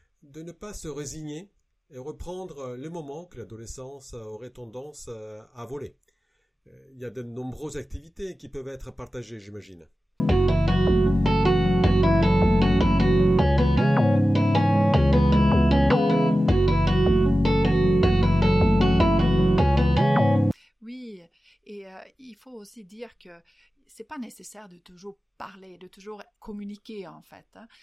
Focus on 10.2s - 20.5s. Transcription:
10.20 10.31 C#3 medium
10.20 10.31 E3 medium
10.20 10.31 G#3 medium
10.20 10.31 B3 medium
10.20 10.31 C#4 loud
10.29 10.85 F#1 loud
10.29 11.26 F#2 medium
10.29 10.47 F#4 medium
10.48 11.44 E3 medium
10.48 10.66 E4 medium
10.68 11.63 F#3 medium
10.68 11.04 F#4 medium
10.87 11.80 F#1 loud
10.87 11.84 A3 medium
11.06 12.03 C#4 medium
11.25 11.43 A4 medium
11.45 12.02 E3 medium
11.45 11.81 F#4 medium
11.65 12.21 F#3 medium
11.83 12.40 F#1 loud
11.83 12.81 F#2 loud
11.83 12.01 F#4 medium
12.03 12.99 E3 medium
12.03 12.21 E4 medium
12.22 13.18 F#3 medium
12.22 12.59 A4 medium
12.42 12.72 F#1 loud
12.42 13.39 A3 medium
12.61 13.38 C#4 loud
12.61 12.79 F#4 medium
12.71 12.80 A1 loud
12.80 13.36 F#1 loud
12.80 12.98 E4 medium
13.00 13.39 E3 medium
13.00 13.36 F#4 medium
13.19 13.39 F#3 medium
13.38 13.79 C#2 loud
13.38 14.35 C#3 medium
13.38 13.56 C#4 loud
13.58 14.53 E3 medium
13.58 13.76 B3 medium
13.77 13.96 C#3 loud
13.77 14.73 G#3 medium
13.77 14.14 C#4 medium
13.97 14.90 G#2 loud
13.97 14.93 B3 medium
14.16 15.13 C#4 loud
14.35 14.53 E4 medium
14.54 15.12 E3 medium
14.54 14.91 C#4 medium
14.74 15.31 G#3 medium
14.94 15.49 C#2 loud
14.94 15.90 C#3 loud
14.94 15.11 C#4 medium
15.13 16.08 E3 medium
15.13 15.31 B3 medium
15.32 16.28 G#3 medium
15.32 15.69 E4 medium
15.52 15.89 C#2 loud
15.52 16.48 B3 medium
15.71 15.89 C#4 medium
15.71 16.49 C#4 loud
15.90 16.27 C#3 loud
15.90 16.08 B3 medium
16.09 16.48 E3 medium
16.09 16.27 E4 medium
16.29 16.48 G#3 medium
16.48 17.04 F#1 loud
16.48 17.45 F#2 medium
16.48 16.66 F#4 medium
16.68 17.63 E3 medium
16.68 16.85 E4 medium
16.87 17.83 F#3 medium
16.87 17.23 F#4 medium
17.06 17.99 F#1 loud
17.06 18.03 A3 medium
17.26 18.23 C#4 medium
17.45 17.63 A4 medium
17.65 18.21 E3 medium
17.65 18.01 F#4 medium
17.84 18.41 F#3 medium
18.03 18.59 F#1 loud
18.03 19.00 F#2 loud
18.03 18.21 F#4 medium
18.22 19.18 E3 medium
18.22 18.40 E4 medium
18.42 19.37 F#3 medium
18.42 18.78 A4 medium
18.61 18.92 F#1 loud
18.61 19.58 A3 medium
18.80 19.58 C#4 loud
18.80 18.98 F#4 medium
18.90 18.99 A1 loud
19.00 19.56 F#1 loud
19.00 19.18 E4 medium
19.19 19.58 E3 medium
19.19 19.56 F#4 medium
19.39 19.58 F#3 medium
19.57 19.98 C#2 loud
19.57 20.51 C#3 medium
19.57 19.76 C#4 medium
19.77 20.51 E3 medium
19.77 19.95 B3 medium
19.97 20.15 C#3 loud
19.97 20.51 G#3 medium
19.97 20.33 C#4 medium
20.16 20.51 G#2 loud
20.16 20.51 B3 medium
20.35 20.51 C#4 medium

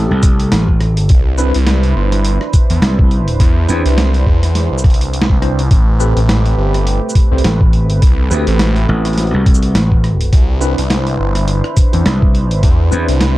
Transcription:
0.00 1.06 A3 medium
0.00 1.06 C4 medium
0.00 1.06 G4 medium
0.00 1.08 A4 medium
0.11 0.50 C2 loud
0.23 kick loud
0.23 cross-stick soft
0.23 closed hi-hat medium
0.23 shaker medium
0.40 closed hi-hat medium
0.52 1.08 A1 loud
0.52 snare loud
0.52 closed hi-hat medium
0.69 kick medium
0.81 cross-stick medium
0.81 closed hi-hat soft
0.97 closed hi-hat medium
1.09 1.52 C2 loud
1.09 5.67 D4 medium
1.09 5.67 E4 medium
1.09 5.68 B4 medium
1.09 5.68 C5 medium
1.09 kick loud
1.09 closed hi-hat medium
1.38 1.56 C4 medium
1.38 1.56 D4 medium
1.38 1.56 E4 medium
1.38 1.56 B4 loud
1.38 shaker medium
1.54 1.94 C2 loud
1.54 closed hi-hat medium
1.67 snare loud
1.67 closed hi-hat medium
1.83 closed hi-hat soft
1.96 2.39 G1 loud
2.12 cross-stick soft
2.12 closed hi-hat medium
2.25 closed hi-hat medium
2.41 cross-stick medium
2.53 kick loud
2.53 closed hi-hat medium
2.53 shaker medium
2.70 2.80 E2 loud
2.70 closed hi-hat medium
2.82 3.38 C2 loud
2.82 snare loud
2.82 closed hi-hat medium
2.99 kick loud
3.11 closed hi-hat soft
3.28 closed hi-hat medium
3.40 3.67 E2 loud
3.40 kick loud
3.40 closed hi-hat medium
3.68 3.83 E2 medium
3.68 3.95 C4 medium
3.68 3.96 D4 medium
3.68 3.96 E4 medium
3.68 3.96 B4 medium
3.68 closed hi-hat soft
3.68 shaker medium
3.85 4.25 C2 loud
3.85 closed hi-hat medium
3.98 snare loud
3.98 closed hi-hat medium
4.14 closed hi-hat soft
4.26 4.69 E2 loud
4.26 kick medium
4.43 cross-stick soft
4.43 closed hi-hat medium
4.55 snare soft
4.55 closed hi-hat medium
4.72 5.27 C2 medium
4.78 shaker medium
4.84 kick loud
4.84 cross-stick soft
4.84 closed hi-hat soft
4.90 closed hi-hat soft
4.94 closed hi-hat soft
5.01 closed hi-hat medium
5.13 closed hi-hat medium
5.22 snare loud
5.30 5.69 C2 loud
5.30 kick medium
5.42 5.60 C4 medium
5.42 5.60 D4 medium
5.42 5.60 E4 medium
5.42 5.60 C5 medium
5.42 cross-stick medium
5.42 closed hi-hat soft
5.59 closed hi-hat medium
5.70 6.14 A1 medium
5.70 10.28 A3 medium
5.70 10.28 C4 medium
5.70 7.99 G4 medium
5.70 10.28 B4 medium
5.70 kick loud
5.70 closed hi-hat medium
6.00 6.18 C4 medium
6.00 6.18 G4 medium
6.00 6.18 A4 medium
6.00 6.18 B4 medium
6.00 shaker medium
6.16 6.55 A1 loud
6.16 closed hi-hat medium
6.29 snare loud
6.29 closed hi-hat medium
6.46 closed hi-hat soft
6.57 7.00 G1 loud
6.74 cross-stick soft
6.74 closed hi-hat soft
6.87 closed hi-hat medium
7.09 shaker medium
7.15 kick loud
7.15 closed hi-hat medium
7.32 7.42 C2 loud
7.32 7.46 C4 medium
7.32 7.46 G4 medium
7.32 7.46 A4 medium
7.32 7.46 C5 medium
7.38 closed hi-hat medium
7.44 7.83 A1 loud
7.44 snare loud
7.44 closed hi-hat medium
7.61 kick loud
7.73 closed hi-hat soft
7.83 8.00 G#1 loud
7.90 closed hi-hat medium
8.01 8.29 C2 loud
8.01 10.30 F#4 medium
8.01 kick loud
8.01 closed hi-hat medium
8.30 8.45 D2 loud
8.30 8.57 C4 medium
8.30 8.57 G4 medium
8.30 8.57 A4 medium
8.30 8.57 B4 loud
8.30 shaker medium
8.47 8.86 A1 loud
8.47 closed hi-hat medium
8.59 snare loud
8.59 closed hi-hat medium
8.76 closed hi-hat soft
8.89 9.31 A1 medium
9.05 cross-stick soft
9.05 closed hi-hat soft
9.07 closed hi-hat soft
9.13 closed hi-hat soft
9.18 snare soft
9.18 closed hi-hat medium
9.23 closed hi-hat soft
9.27 closed hi-hat soft
9.34 9.73 C2 medium
9.46 kick loud
9.46 cross-stick soft
9.46 closed hi-hat medium
9.54 shaker medium
9.63 closed hi-hat soft
9.75 10.30 A1 loud
9.75 snare loud
9.75 closed hi-hat medium
9.92 kick medium
10.04 cross-stick medium
10.04 closed hi-hat soft
10.21 closed hi-hat medium
10.32 10.75 C2 loud
10.32 13.38 D4 medium
10.32 13.38 E4 medium
10.32 13.38 B4 medium
10.32 13.38 C5 medium
10.32 kick loud
10.32 closed hi-hat medium
10.61 10.79 C4 medium
10.61 10.79 D4 medium
10.61 10.79 E4 medium
10.61 10.80 B4 loud
10.61 shaker medium
10.78 11.17 C2 loud
10.78 closed hi-hat medium
10.90 snare loud
10.90 closed hi-hat medium
11.07 closed hi-hat soft
11.19 11.62 G1 loud
11.35 cross-stick soft
11.35 closed hi-hat medium
11.48 closed hi-hat medium
11.64 cross-stick medium
11.77 kick loud
11.77 closed hi-hat medium
11.77 shaker medium
11.93 12.04 E2 loud
11.93 12.08 C4 medium
11.93 12.08 D4 medium
11.93 12.08 E4 medium
11.93 12.08 C5 medium
11.93 closed hi-hat medium
12.06 12.61 C2 loud
12.06 snare loud
12.06 closed hi-hat medium
12.22 kick loud
12.35 closed hi-hat soft
12.51 closed hi-hat medium
12.63 12.90 E2 loud
12.63 kick loud
12.63 closed hi-hat medium
12.91 13.06 E2 loud
12.91 13.18 C4 medium
12.91 13.18 D4 medium
12.91 13.18 E4 medium
12.91 13.18 B4 medium
12.91 shaker medium
13.08 13.38 C2 loud
13.08 closed hi-hat medium
13.21 snare loud
13.21 closed hi-hat medium

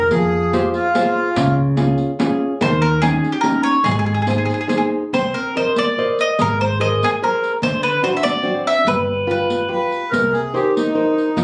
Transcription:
0.11 0.66 F2 medium
0.11 0.52 F3 medium
0.11 0.55 G#4 medium
0.11 riq soft
0.53 0.87 F4 soft
0.53 0.63 G4 medium
0.53 0.87 G#4 soft
0.53 0.87 C5 medium
0.53 riq medium
0.74 1.54 F4 medium
0.74 riq soft
0.95 1.28 F4 soft
0.95 1.29 G#4 soft
0.95 1.29 C5 soft
0.95 riq medium
1.36 1.90 C#2 loud
1.36 1.77 C#3 medium
1.36 riq medium
1.77 2.10 C#4 soft
1.77 2.11 F4 soft
1.77 2.11 G#4 medium
1.77 riq medium
1.98 riq soft
2.19 2.52 C#4 medium
2.19 2.53 F4 medium
2.19 2.53 G#4 medium
2.19 riq medium
2.61 3.15 D#2 medium
2.61 3.01 D#3 medium
2.61 2.81 C5 medium
2.61 riq medium
2.82 3.01 A#4 medium
3.02 3.36 C#4 soft
3.02 3.36 D#4 medium
3.02 3.31 G#4 medium
3.02 3.36 G5 medium
3.02 riq medium
3.24 riq soft
3.32 3.44 G4 medium
3.41 3.76 C#4 soft
3.41 3.76 D#4 soft
3.41 3.77 G4 soft
3.41 3.62 A#4 loud
3.41 riq medium
3.63 3.85 C#5 loud
3.84 4.40 G#1 medium
3.84 4.25 G#3 medium
3.84 3.90 G#4 medium
3.84 riq medium
3.91 3.98 G#4 medium
3.99 4.05 G#4 medium
4.06 4.13 G#4 soft
4.14 4.21 G#4 medium
4.22 4.29 G#4 medium
4.27 4.61 D#4 medium
4.27 4.61 G#4 medium
4.27 4.37 G#4 soft
4.27 4.62 C5 medium
4.27 riq soft
4.38 4.44 G#4 soft
4.45 4.53 G#4 soft
4.50 riq soft
4.54 4.60 G#4 soft
4.61 4.68 G#4 soft
4.68 5.03 D#4 soft
4.68 5.03 G#4 soft
4.68 4.76 G#4 soft
4.68 5.04 C5 medium
4.68 riq soft
4.78 4.85 G#4 soft
5.13 5.27 C2 medium
5.13 5.55 C4 medium
5.13 5.33 C5 medium
5.13 riq soft
5.34 5.54 A#4 medium
5.34 riq soft
5.56 5.89 A#4 soft
5.56 5.90 C5 soft
5.56 5.78 C5 medium
5.56 5.90 D#5 soft
5.56 riq soft
5.76 6.20 D5 medium
5.76 riq soft
5.98 6.31 A#4 soft
5.98 6.32 C5 soft
5.98 6.32 D#5 medium
6.19 6.39 D#5 medium
6.19 riq soft
6.39 6.93 G#1 medium
6.39 6.80 G#3 medium
6.39 6.60 A#4 medium
6.39 riq medium
6.61 6.80 C5 medium
6.61 riq soft
6.80 7.13 G#4 medium
6.80 7.14 A#4 soft
6.80 7.14 C5 medium
6.80 7.02 D#5 medium
6.80 riq soft
7.03 7.09 G#4 medium
7.03 riq soft
7.22 7.55 G#4 soft
7.22 7.55 A#4 soft
7.22 7.51 A#4 medium
7.22 7.55 C5 soft
7.44 riq soft
7.62 7.76 D2 medium
7.62 8.02 D3 medium
7.62 7.82 C5 medium
7.62 riq medium
7.83 8.03 B4 medium
7.83 riq soft
8.02 8.36 C4 soft
8.02 8.36 D4 soft
8.02 8.36 F#4 medium
8.02 8.09 C5 medium
8.02 riq soft
8.17 8.24 E5 medium
8.23 8.62 D5 loud
8.23 riq soft
8.43 8.77 C4 medium
8.43 8.77 D4 soft
8.43 8.77 F#4 medium
8.67 8.87 E5 medium
8.67 riq soft
8.85 9.41 G1 medium
8.85 9.26 G3 medium
8.85 9.26 B4 medium
8.85 riq medium
9.27 9.61 F4 soft
9.27 9.62 G4 soft
9.27 9.62 B4 soft
9.27 9.69 B4 medium
9.27 riq soft
9.50 riq soft
9.68 10.03 F4 soft
9.68 10.04 G4 soft
9.68 10.04 B4 soft
9.68 10.10 B4 medium
9.92 riq soft
10.10 10.27 C2 medium
10.10 10.53 C3 medium
10.10 10.34 A#4 medium
10.10 riq soft
10.32 10.55 G#4 medium
10.32 riq soft
10.54 10.88 D#4 soft
10.54 10.75 G4 medium
10.54 10.88 A#4 soft
10.54 10.88 C5 soft
10.54 riq soft
10.75 11.44 D#4 medium
10.75 riq soft
10.95 11.29 D#4 soft
10.95 11.29 A#4 soft
10.95 11.29 C5 soft
11.18 riq soft
11.37 11.44 F2 medium
11.37 11.44 F3 medium
11.37 riq medium

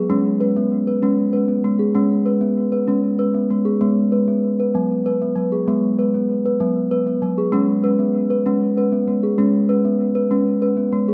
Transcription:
0.10 0.86 G#3 medium
0.10 0.41 C#4 medium
0.41 0.56 B4 medium
0.56 0.87 B3 medium
0.87 1.03 B4 medium
1.02 1.53 G#3 medium
1.02 1.34 C#4 medium
1.33 1.49 B4 medium
1.48 1.80 B3 medium
1.64 1.90 G#3 medium
1.79 1.95 G#4 medium
1.94 2.71 G#3 medium
1.94 2.26 C#4 medium
2.26 2.42 B4 medium
2.41 2.73 B3 medium
2.72 2.88 B4 medium
2.88 3.39 G#3 medium
2.88 3.19 C#4 medium
3.19 3.35 B4 medium
3.34 3.66 B3 medium
3.51 3.76 G#3 medium
3.65 3.81 G#4 medium
3.81 4.57 G#3 medium
3.81 4.12 B3 medium
4.12 4.28 B4 medium
4.28 4.59 B3 medium
4.60 4.75 B4 medium
4.75 5.25 F#3 medium
4.75 5.06 B3 medium
5.06 5.21 B4 medium
5.22 5.52 B3 medium
5.36 5.61 F#3 medium
5.52 5.68 G#4 medium
5.68 6.43 G#3 medium
5.68 5.99 B3 medium
5.99 6.14 B4 medium
6.14 6.45 B3 medium
6.46 6.61 B4 medium
6.60 7.11 F#3 medium
6.60 6.91 B3 medium
6.91 7.07 B4 medium
7.07 7.38 B3 medium
7.22 7.48 F#3 medium
7.38 7.53 G#4 medium
7.52 8.28 G#3 medium
7.52 7.84 C#4 medium
7.84 7.99 B4 medium
7.99 8.30 B3 medium
8.30 8.46 B4 medium
8.46 8.97 G#3 medium
8.46 8.77 C#4 medium
8.77 8.93 B4 medium
8.93 9.23 B3 medium
9.08 9.33 G#3 medium
9.23 9.39 G#4 medium
9.38 10.14 G#3 medium
9.38 9.70 C#4 medium
9.69 9.85 B4 medium
9.85 10.16 B3 medium
10.15 10.31 B4 medium
10.31 10.82 G#3 medium
10.31 10.62 C#4 medium
10.62 10.78 B4 medium
10.77 11.08 B3 medium
10.92 11.13 G#3 medium
11.08 11.13 G#4 medium

